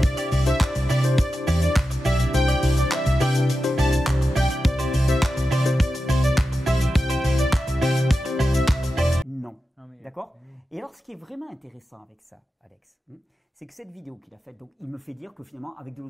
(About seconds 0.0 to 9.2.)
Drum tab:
HH |xxoxxxoxxxoxxxox|xxoxxxoxxxoxxxox|xxoxxxoxxxoxxxox|xxoxxxoxxxoxxxox|
SH |xxxxxxxxxxxxxxxx|xxxxxxxxxxxxxxxx|xxxxxxxxxxxxxxxx|xxxxxxxxxxxxxxxx|
CP |----x-------x---|----x-------x---|----x-------x---|----x-------x---|
BD |o---o---o---o---|----------------|o---o---o---o---|o---o---o---o---|